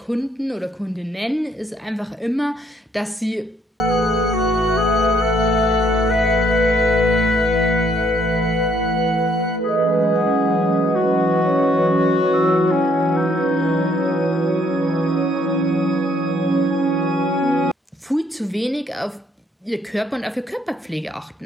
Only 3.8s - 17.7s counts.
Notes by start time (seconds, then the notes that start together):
Already playing: A1 E3 A3 A4 B4 E5 F#5 F#6
3.90 G#4
4.33 F#4
4.77 G#4
5.21 A4
6.11 B4
9.61 F#3 G#4 C#5 D#6
9.68 C#4 D#5
9.87 G#3
10.15 F#5
10.95 F#4
11.45 C#5
12.33 E6
12.71 C#4
13.16 D#4
16.69 C#4
17.41 B3
17.51 E4